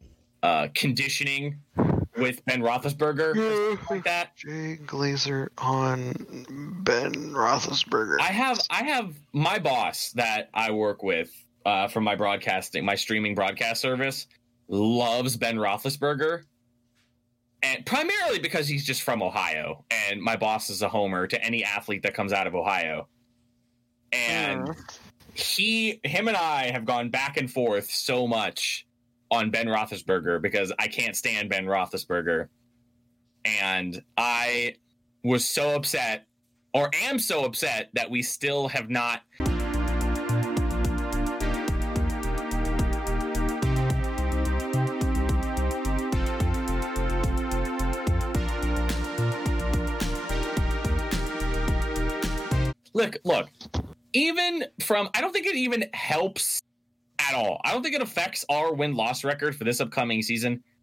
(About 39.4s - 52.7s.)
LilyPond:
<<
  \new Staff \with { instrumentName = "Analog polysynth" } { \time 4/4 \key ees \lydian \tempo 4 = 108 <bes d' f'>2.~ <bes d' f'>8 <bes ees' g'>8~ | <bes ees' g'>2.~ <bes ees' g'>8 <c' ees' g'>8~ | <c' ees' g'>1 | <c' f' a'>1 |
<d' f' bes'>2.~ <d' f' bes'>8 <ees' g' bes'>8~ | <ees' g' bes'>2.~ <ees' g' bes'>8 <ees' g' c''>8 | }
  \new Staff \with { instrumentName = "Sub bass" } { \clef bass \time 4/4 \key ees \lydian bes,,16 r16 bes,,16 bes,,16 bes,,16 r16 bes,16 r8 bes,,16 bes,,16 r16 d,,16 r16 ees,,16 r16 | ees,,16 r16 ees,16 r16 ees,,16 r16 ees,,16 ees,,16 ees,,16 r16 ees,,16 r16 ees,,16 r16 c8~ | c16 r16 c,16 c,16 c,16 r16 c16 r8 c,16 c,16 r16 c,16 r16 g,,16 r16 | f,,16 r16 f,16 r16 f,,16 r16 f,,16 f,,16 f,,16 r16 f,,16 r16 f,,16 r16 f,16 r16 |
bes,,16 r16 bes,,16 bes,,16 bes,,16 r16 bes,16 r8 bes,,16 bes,,16 r16 d,,16 r16 ees,,16 r16 | ees,,16 r16 ees,16 r16 ees,,16 r16 ees,,16 ees,,16 ees,,16 r16 ees,,16 r16 ees,,16 r16 c8 | }
  \new DrumStaff \with { instrumentName = "Drums" } \drummode { \time 4/4 <hh bd>16 hh16 hh16 hh16 hh16 hh16 hh16 hh16 <hh bd>16 hh16 <hh bd>16 hh16 hh16 hh16 hh16 hh16 | <hh bd>16 hh16 <hh bd>16 hh16 hh16 hh16 hh16 hh16 <hh bd>16 hh16 hh16 hh16 hh16 hh16 <hh bd>16 hh16 | <hh bd>16 hh16 hh16 hh16 hh16 hh16 hh16 hh16 <hh bd>16 hh16 <hh bd>16 hh16 hh16 hh16 hh16 hh16 | <hh bd>16 hh16 <hh bd>16 hh16 hh16 hh16 hh16 hh16 <hh bd>16 hh16 hh16 hh16 hh16 hh16 <hh bd>16 hh16 |
<hh bd>16 hh16 hh16 hh16 <hh sn>16 hh16 hh16 hh16 <hh bd>16 hh16 <hh bd>16 hh16 <hh sn>16 hh16 hh16 hh16 | <hh bd>16 hh16 <hh bd>16 hh16 <hh sn>16 hh16 hh16 hh16 <hh bd>16 hh16 hh16 hh16 <hh sn>16 hh16 <hh bd>16 hh16 | }
>>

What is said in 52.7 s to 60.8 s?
Look, look even from I don't think it even helps at all. I don't think it affects our win loss record for this upcoming season